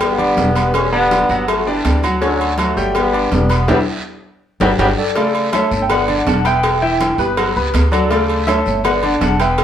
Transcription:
Already playing: G1 G3 G4 G5
0.00 G3 B3, cowbell, high conga, low conga, low agogo, long guiro
0.18 D4 D5 D6, high conga, low conga, low agogo
0.37 E1, cowbell, high conga, low timbale, short guiro
0.55 B3 B4 B5, cowbell, low agogo, short guiro
0.74 G3 C#4, cowbell, high conga, low agogo, long guiro
0.92 D3 G3 B3 D4 D5, high conga
1.11 cowbell, high conga, low timbale, low agogo, short guiro
1.29 G1 F#3 F#4 F#5, high conga, short guiro
1.48 F#3 A3, cowbell, high conga, low agogo, long guiro
1.66 D3 E3 G3 D4 D5, high conga
1.84 D2, cowbell, high conga, low timbale, low agogo, short guiro
2.03 F#3 F#4 F#5, high conga, low agogo, short guiro
2.21 D3 F#3 C#4 C#5, cowbell, low agogo, long guiro
2.40 high conga, low agogo
2.58 F#3 A3 F#4 F#5, cowbell, high conga, low timbale, low agogo, short guiro
2.77 G1 G3 G4 G5, high conga, short guiro
2.95 G3 B3, cowbell, high conga, low conga, low agogo, long guiro
3.13 D4 D5 D6, high conga, low agogo
3.32 E1 G3 B3, cowbell, high conga, low timbale, short guiro
3.49 B3 B4 B5, cowbell, high conga, low agogo, short guiro
3.68 E2 E3 G3 B3 D4 E4 G4, cowbell, high conga, high timbale, long guiro
4.60 G1 F#3 G3 B3 D4 F#4 G4, cowbell, high conga, high timbale, long guiro
4.79 G1 F#3 G3 B3 D4 F#4 G4, cowbell, high conga, high timbale, long guiro
4.98 A4 D5
5.15 C#3 A3 D5, cowbell, high conga, low agogo, long guiro
5.35 high conga, low agogo
5.52 A3 A4 C#5 E5 A5, cowbell, high conga, low timbale, low agogo, short guiro
5.71 G1, high conga, short guiro
5.82 G5
5.89 B3 B4 D5 F#5 B5, cowbell, high conga, low conga, low agogo, long guiro
6.08 D3 D4 D5, high conga, low conga, low agogo
6.27 E1 F#5 A5, cowbell, high conga, low timbale, short guiro
6.44 B3 B4 E5 G5 B5, cowbell, high conga, low agogo, short guiro
6.63 cowbell, high conga, low agogo, long guiro
6.82 E3 E4 E5 G5, high conga
7.00 cowbell, high conga, low timbale, low agogo, short guiro
7.18 G1 B3 G4 B4 B5, short guiro
7.37 F#3 F#4 F#5, cowbell, high conga, low agogo, long guiro
7.55 C#2 B3 B4 B5, high conga
7.74 D2, cowbell, high conga, low timbale, low agogo, short guiro
7.92 F#3 F#4 A4 D5 F#5, high conga, low agogo, short guiro
8.10 C#3 A3 D5, cowbell, high conga, low agogo, long guiro
8.29 high conga, low agogo
8.47 A3 A4 C#5 E5 A5, cowbell, high conga, low timbale, low agogo, short guiro
8.65 G1, high conga, short guiro
8.84 B3 B4 D5 F#5 B5, cowbell, high conga, low conga, low agogo, long guiro
9.03 D3 D4 D5, high conga, low conga, low agogo
9.21 E1 F#5 A5, cowbell, high conga, low timbale, short guiro
9.40 B3 B4 E5 G5 B5, cowbell, high conga, low agogo, short guiro
9.58 cowbell, high conga, low agogo, long guiro

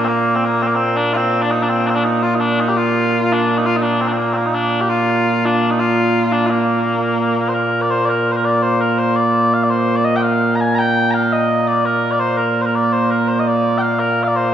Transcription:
Already playing: A#2 A#3
0.04 A#3 C4
0.35 C4
0.45 A#3
0.62 C4
0.67 A#3
0.75 C4
0.96 D4
1.13 C4 F4
1.42 D4
1.51 D#4
1.62 D4
1.69 C4
1.87 C4 D4
1.95 D4
2.04 D#4
2.23 F4
2.35 D#4
2.40 D4
2.60 D#4
2.68 G4
2.77 F4
3.32 D4
3.57 D#4
3.66 F4
3.76 D#4
3.82 D4
4.01 C4
4.08 D4
4.12 C4
4.17 A#3
4.33 A#3 C4
4.46 D#4
4.54 D4
4.81 G4
4.89 F4
5.45 D4
5.70 D#4
5.79 F4
6.32 D4
6.46 A#3 F4
7.48 C5
7.54 A#4
7.81 D5
7.91 C5
8.05 A#4 D5
8.32 C5
8.36 A#4
8.45 D5
8.62 C5
8.81 A#4
8.98 C5
9.16 D5
9.54 F5
9.63 D5
9.70 C5
9.96 D5
10.04 D#5
10.16 G5
10.22 F5
10.55 A#5
10.61 G#5
10.75 G5 A#5
11.11 F5 A#5
11.33 D#5
11.68 D5
11.85 A#4
12.11 D5
12.20 C5
12.37 A#4
12.61 C5
12.66 A#4
12.75 D5
12.92 C5
13.10 A#4
13.28 C5
13.39 D#5
13.47 D5
13.78 F5 G5
13.99 A#4
14.23 F5
14.28 D5
14.36 C5

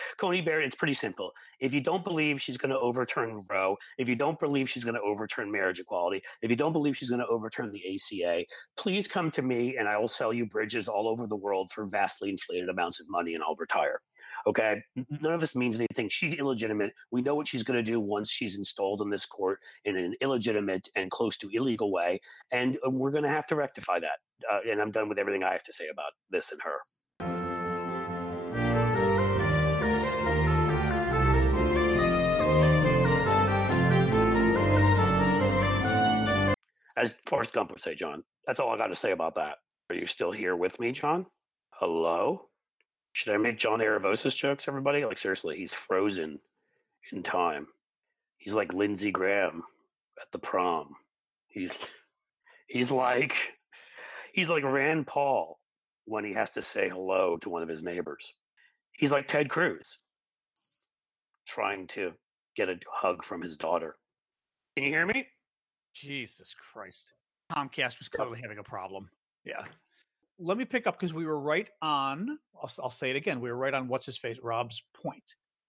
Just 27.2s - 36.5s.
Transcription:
Already playing: C4
27.20 F2 C4 F4 A4 C6
27.43 F2 C4 F4 C6
27.65 F2 C4 F4 C6
27.86 F2 C4 G4 C6
28.08 F2 C4 F4 C6
28.30 F2 C4 G4 C6
28.52 A#1 A#2 D4 G4 G5
28.73 A4 A5
28.95 G1 G2 A#3 D4 F4 G4 A#4 A#5
29.16 C5 C6
29.38 D#2 A#3 D4 F4 D5 D6
29.81 D2 F4 A#4 A#5
30.03 C5 C6
30.25 D#2 A#3 D4 F4 A#4 A#5
30.46 A4 A5
30.68 D2 A#3 D4 F4 G4 G5
30.89 F4 F5
31.10 C2 G4 A4 A5
31.33 A#4 A#5
31.53 D2 D#4 F4 G4 C5 C6
31.76 D5 D6
31.96 F1 F2 D#4 G4 D#5 D#6
32.39 D#2 D#4 C5 C6
32.62 D5 D6
32.82 F1 F2 C4 D4 D#4 G4 C5 C6
33.05 A#4 A#5
33.25 G1 G2 C4 D#4 G4 A4 A5
33.48 G4 G5
33.69 F1 F2 F4 F5
33.90 G4 G5
34.11 A1 A2 C4 D#4 F4 A4 A5
34.33 A#4 A#5
34.54 G1 G2 C4 D#4 A4 C5 C6
34.76 A#4 A#5
34.97 F#1 F#2 D4 A4 A5
35.19 A#4 A#5
35.40 G1 G2 C4 D4 A4 C5 C6
35.62 D5 D6
35.83 A1 A2 C4 D4 A4 F#5 F#6
36.05 D4
36.26 G1 G2 A#3 D4 A#4 D5 D6
36.48 C5 C6

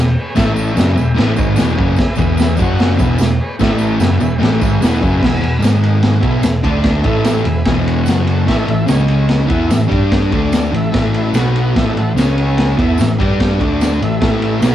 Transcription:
Already playing: E1 E2 B2
0.19 G#4 B4 C#5
0.35 A1 A2 E3 A3 E4 A4 E5, kick, snare, tambourine, crash
0.56 E4 A4 C#5, tambourine
0.74 F#1 F#2 C#3 F#3 G#4 B4 E5, tambourine, crash
0.79 snare
0.95 E1 E2 B2 G#4 B4 E5, tambourine
1.14 A2 E3 A3 G#4 B4 E5, tambourine, crash
1.19 A1, snare
1.34 G#2 D#3 G#3 G#4, tambourine
1.38 G#1 B4 C#5, kick
1.54 E2 B2 E3 G#4 B4 D5, tambourine, crash
1.58 E1, snare
1.76 F#1 F#2 C#3 F#3 G#4 B4 D5, kick
1.96 E5, kick, snare, tambourine, crash
2.01 G#4 B4
2.15 E1 E2 B2 E3 G#4 B4, kick, tambourine
2.21 E5
2.37 G#4 B4 E5, snare, tambourine, crash
2.57 F#1 F#2 C#3 F#3, kick, tambourine
2.62 F#4 C#5 F#5
2.79 snare, tambourine, crash
2.97 E1 E2 B2 E3 G#4 B4 E5, kick, tambourine
3.18 E1 E2 B2, snare, tambourine, crash
3.40 G#4 B4 C#5
3.59 A1 A2 E3 A3 E4 A4 E5, kick, snare, tambourine, crash
3.78 E4 A4 B4, tambourine
3.99 F#1 F#2 C#3 F#3 G#4 B4 E5, snare, tambourine, crash
4.20 E1 E2 B2 G#4 B4 E5, tambourine
4.38 A1 A2 E3 A3 G#4 B4 E5, tambourine
4.43 snare, crash
4.59 G#1 G#2 D#3 G#3 G#4 B4 E5, kick, tambourine
4.80 E1 E2 B2 G#4 B4 F#5, snare, tambourine, crash
4.84 E3
4.98 F#2 C#3 G#4 B4 E5
5.03 F#1 F#3, kick, tambourine
5.19 E1 E2 G#4 B4 E5
5.23 B2 E3, kick, snare, crash
5.41 E1 E2 B2 G#4 B4 F#5, ride
5.59 G#1 G#2 D#3 G#3 D#4 G#4 D#5, tambourine
5.64 snare, ride
5.83 D#4 G#4 D#5, ride
6.02 D#4 G#4 F#5, snare, ride
6.20 B1 B2 F#3 B3 E4 G#4 B4, kick, ride
6.42 E1 E2 B2, snare, ride, tambourine
6.63 D2 D3 A3 D4 A4 D5, kick, ride
6.84 kick, snare, ride
7.00 E4 A4 E5, ride
7.05 A1 A2 E3 A3, kick
7.24 snare, ride, tambourine
7.44 E1 E2 B2 G#4 B4 E5, ride
7.65 E1 E2 B2 E3, kick, snare, ride
7.85 G#4 B4 C#5, ride
8.03 F#1 F#4 C#5 F#5, tambourine
8.08 F#2 C#3 F#3, snare, ride
8.27 F#4 C#5 A5, ride
8.47 A1 A2 E3 A3 E4 A4 E5, kick, snare, ride
8.67 A1 A2 E3 E4 A4 E5, ride
8.86 C#2 C#3 G#3 C#4 G#4 C#5, snare, ride, tambourine
9.08 C#4 G#4 C#5, ride
9.29 C#4 G#4 B4, snare, ride
9.47 E2 E3 B3 E4, kick, ride
9.51 A4 E5
9.69 A1 A2 E3, snare, ride, tambourine
9.88 G2 G3 D4 G4, kick, ride
9.94 D4 G4 D5
10.11 kick, snare, ride
10.30 D2 D3 A3 D4, kick, ride
10.35 A4 D5
10.52 snare, ride, tambourine
10.72 A1 A2 E3 A4 E5, ride
10.76 E4
10.92 A1 A2 E3 A3, kick, snare, ride
11.14 E4 A4 E5, ride
11.34 B1 B2 F#3 B3 F#4 B4 F#5, snare, ride, tambourine
11.56 F#4 B4 F#5, ride
11.76 A1 A2 E3 A3 E4 A4 E5, kick, snare, ride
11.95 A1 A2 E3 E4 A4 F#5, ride
12.15 C#2 C#3 G#3 C#4, snare, ride, tambourine
12.22 C#4 G#4 C#5
12.38 C#4 G#4 C#5, ride
12.58 G#4, snare, ride
12.63 C#4 C#5
12.78 E2 E3 B3 E4 E5, kick, ride
12.82 E4 A4
12.98 A1 A2 E3, snare, ride, tambourine
13.19 G2 G3 D4 G4 D5, kick, ride
13.40 kick, snare, ride
13.60 D2 D3 A3 D4 A4 D5, kick, ride
13.81 snare, ride, tambourine
14.01 A1 A2 E3 E4 A4 E5, ride
14.21 A1 A2 E3 A3, kick, snare, ride
14.42 E4 A4 E5, ride
14.61 B1 B2 F#3 B3, snare, ride, tambourine
14.67 F#4 B4 F#5

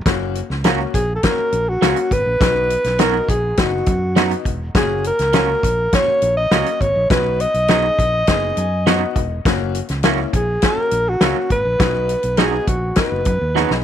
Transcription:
0.06 F#1 A#3 C#4 F#4, kick, snare, closed hi-hat
0.35 closed hi-hat
0.50 C#2, snare
0.64 F#3 A#3 C#4 F#4, snare, closed hi-hat
0.94 A#1 G#4, kick, closed hi-hat
1.16 A4
1.23 A#3 C#4 F#4 A#4, kick, snare, closed hi-hat
1.39 muted fingered electric bass stroke
1.52 A#1, closed hi-hat
1.69 F#4
1.81 C#2 F#3 A#3 C#4 F#4, snare, closed hi-hat
1.96 closed hi-hat
2.11 G#1 B4, kick, closed hi-hat
2.26 A#1
2.40 B1 B3 D#4 F#4, kick, snare, closed hi-hat
2.70 closed hi-hat
2.84 B1, snare, closed hi-hat
2.98 F#3 B3 D#4 F#4 A#4, snare, closed hi-hat
3.29 A#1 G#4, kick, closed hi-hat
3.57 F#1 B3 D#4 F#4, kick, snare, closed hi-hat
3.86 F#2, kick, closed hi-hat
4.16 F#3 B3 D#4 F#4, snare, closed hi-hat
4.31 closed hi-hat
4.45 E1, kick, closed hi-hat
4.75 F#1 A#3 C#4 F#4 G#4, kick, snare, closed hi-hat
5.04 A#4, closed hi-hat
5.19 C#2, snare, closed hi-hat
5.33 F#3 A#3 C#4 F#4, snare, closed hi-hat
5.63 A#1, kick, closed hi-hat
5.93 A#3 C#4 F#4 C#5, kick, snare, closed hi-hat
6.08 muted fingered electric bass stroke
6.22 A#1, closed hi-hat
6.37 D#5
6.51 C#2 F#3 A#3 C#4 F#4, snare, closed hi-hat
6.66 closed hi-hat
6.81 G#1 C#5, kick, closed hi-hat
6.96 A#1
7.10 B1 B3 D#4 F#4 B4, kick, snare, closed hi-hat
7.40 D#5, closed hi-hat
7.54 B1, closed hi-hat
7.68 F#3 B3 D#4 F#4 G#4, snare, closed hi-hat
7.99 A#1, kick, closed hi-hat
8.27 F#1 B3 D#4 G#4, kick, snare, closed hi-hat
8.57 F#2 G#5, closed hi-hat
8.86 F#3 B3 D#4 F#4 F#5, snare, closed hi-hat
9.16 E1 D#5, kick, closed hi-hat
9.45 F#1 A#3 C#4 F#4, kick, snare, closed hi-hat
9.75 closed hi-hat
9.89 C#2, snare, closed hi-hat
10.03 F#3 A#3 C#4 E4 F#4, snare, closed hi-hat
10.33 A#1 G#4, kick, closed hi-hat
10.62 A#3 C#4 F#4 A#4, kick, snare, closed hi-hat
10.77 muted fingered electric bass stroke
10.91 A#1, closed hi-hat
11.09 F#4
11.20 C#2 F#3 A#3 C#4 F#4, snare, closed hi-hat
11.50 G#1 B4, kick, closed hi-hat
11.65 A#1
11.79 B1 B3 D#4 F#4, kick, snare, closed hi-hat
12.09 closed hi-hat
12.23 B1, closed hi-hat
12.37 F#3 B3 D#4 F#4 G#4, snare, closed hi-hat
12.67 A#1 F#4, kick, closed hi-hat
12.96 B3 D#4 F#4 B4, kick, snare, closed hi-hat
13.12 F#1
13.25 F#2, kick, closed hi-hat
13.41 D#2
13.55 F#3 B3 D#4 F#4 G#4, snare
13.70 B1, snare

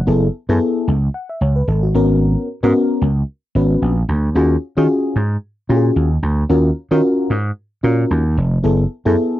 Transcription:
0.07 F#1 B3 E4 G#4 A4
0.49 F#2 B3 E4 G#4 A4
0.88 C#2
1.14 F#5
1.29 E5
1.41 C#2 C#5
1.56 B4
1.68 G#1 A4
1.83 F#4
1.94 G#1 B3 C#4 F#4 A#4
2.63 G#2 B3 C#4 F#4 A#4
3.02 C#2
3.55 G#1 B3 C#4 F#4 B4
3.82 A#1
4.09 D2
4.35 D#2 C#4 F4 F#4 G#4
4.77 D#3 C#4 F4 F#4 G#4
5.16 G#2
5.69 A#2 C#4 F4 F#4 G4
5.76 G#4
5.96 D#2
6.23 D2
6.49 D#2 C#4 F4 F#4 A#4
6.91 D#3 C#4 F4 F#4 A#4
7.30 G#2
7.83 A#2 C#4 F4 F#4 A#4
8.11 D#2
8.37 F1
8.63 F#1 B3 E4 G#4 A4
9.05 F#2 B3 E4 G#4 A4

